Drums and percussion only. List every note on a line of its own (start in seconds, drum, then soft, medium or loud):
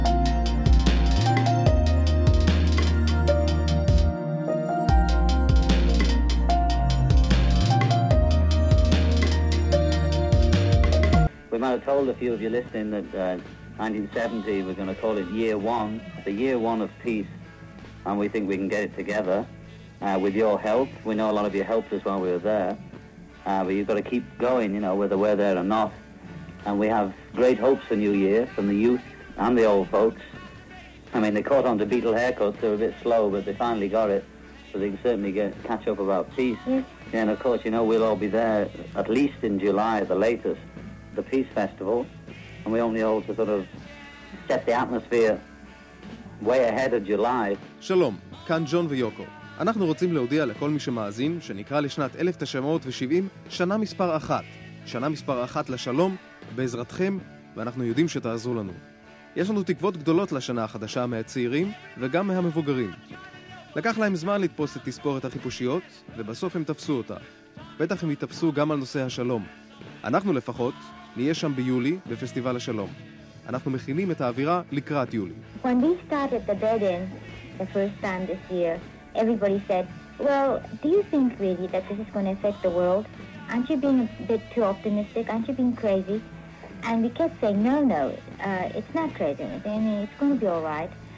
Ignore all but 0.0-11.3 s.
0.06 closed hi-hat medium
0.26 closed hi-hat medium
0.46 closed hi-hat medium
0.66 kick loud
0.66 closed hi-hat medium
0.73 closed hi-hat medium
0.79 closed hi-hat medium
0.86 snare loud
0.86 closed hi-hat medium
1.06 closed hi-hat soft
1.11 closed hi-hat medium
1.16 closed hi-hat medium
1.21 closed hi-hat medium
1.26 closed hi-hat medium
1.37 cross-stick loud
1.46 closed hi-hat medium
1.66 kick loud
1.66 closed hi-hat medium
1.86 closed hi-hat medium
2.07 closed hi-hat medium
2.27 kick loud
2.27 closed hi-hat medium
2.34 closed hi-hat medium
2.40 closed hi-hat medium
2.47 snare loud
2.47 closed hi-hat medium
2.67 closed hi-hat soft
2.72 closed hi-hat medium
2.77 cross-stick medium
2.77 closed hi-hat medium
2.82 closed hi-hat medium
2.87 closed hi-hat medium
3.07 closed hi-hat medium
3.28 closed hi-hat medium
3.48 closed hi-hat medium
3.68 closed hi-hat medium
3.88 kick loud
3.88 closed hi-hat soft
3.88 open hi-hat soft
3.98 closed hi-hat medium
4.89 kick loud
4.89 closed hi-hat medium
5.09 closed hi-hat medium
5.29 closed hi-hat medium
5.49 kick loud
5.49 closed hi-hat medium
5.56 closed hi-hat medium
5.62 closed hi-hat medium
5.69 snare loud
5.69 closed hi-hat medium
5.89 closed hi-hat soft
5.94 closed hi-hat medium
5.99 cross-stick medium
5.99 closed hi-hat medium
6.04 closed hi-hat medium
6.09 closed hi-hat medium
6.30 closed hi-hat medium
6.50 closed hi-hat medium
6.70 closed hi-hat medium
6.90 closed hi-hat medium
7.10 kick loud
7.10 closed hi-hat medium
7.17 closed hi-hat medium
7.24 closed hi-hat medium
7.30 snare loud
7.30 closed hi-hat medium
7.50 closed hi-hat soft
7.56 closed hi-hat medium
7.61 closed hi-hat medium
7.66 closed hi-hat medium
7.70 closed hi-hat medium
7.81 cross-stick loud
7.91 closed hi-hat medium
8.11 kick loud
8.11 closed hi-hat medium
8.31 closed hi-hat medium
8.51 closed hi-hat medium
8.71 kick loud
8.71 closed hi-hat medium
8.78 closed hi-hat medium
8.85 closed hi-hat medium
8.92 snare loud
8.92 closed hi-hat medium
9.12 closed hi-hat soft
9.17 closed hi-hat medium
9.22 cross-stick medium
9.22 closed hi-hat medium
9.27 closed hi-hat medium
9.31 closed hi-hat medium
9.52 closed hi-hat medium
9.72 closed hi-hat medium
9.92 closed hi-hat medium
10.12 closed hi-hat medium
10.32 kick loud
10.32 closed hi-hat soft
10.32 open hi-hat soft
10.42 closed hi-hat medium
10.53 snare loud
10.53 closed hi-hat medium
10.72 kick loud
10.72 closed hi-hat medium
10.84 cross-stick medium
10.92 closed hi-hat medium
11.03 cross-stick loud
11.13 kick loud
11.13 cross-stick loud
11.13 closed hi-hat medium